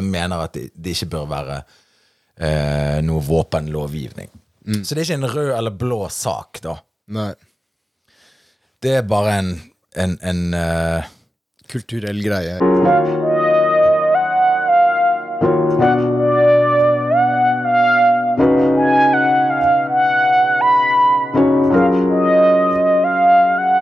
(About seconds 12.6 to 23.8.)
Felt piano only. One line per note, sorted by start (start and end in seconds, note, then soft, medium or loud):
12.60 12.70 F#3 medium
12.60 12.71 C#4 medium
12.60 12.71 F4 medium
12.60 12.71 G#4 medium
12.60 12.72 A#4 loud
12.82 13.79 D#3 medium
12.82 13.79 A#3 medium
12.82 13.80 F4 medium
12.82 13.80 F#4 medium
12.82 13.80 C#5 medium
15.41 15.66 D#3 medium
15.41 15.67 A#3 medium
15.41 15.67 F4 medium
15.41 15.68 F#4 medium
15.41 15.68 C#5 medium
15.78 16.75 B2 medium
15.78 16.75 B3 medium
15.78 16.76 D4 medium
15.78 16.76 F#4 medium
15.78 16.77 D5 medium
18.37 19.57 C#3 medium
18.37 19.58 C#4 medium
18.37 19.58 D#4 medium
18.37 19.58 F#4 medium
18.37 19.59 B4 medium
21.34 21.59 C#3 medium
21.34 21.59 C#4 medium
21.34 21.60 D#4 medium
21.34 21.60 F#4 medium
21.34 21.61 C#5 medium
21.70 22.67 F#3 medium
21.70 22.68 C#4 medium
21.70 22.68 F4 medium
21.70 22.69 G#4 medium
21.70 22.69 A#4 medium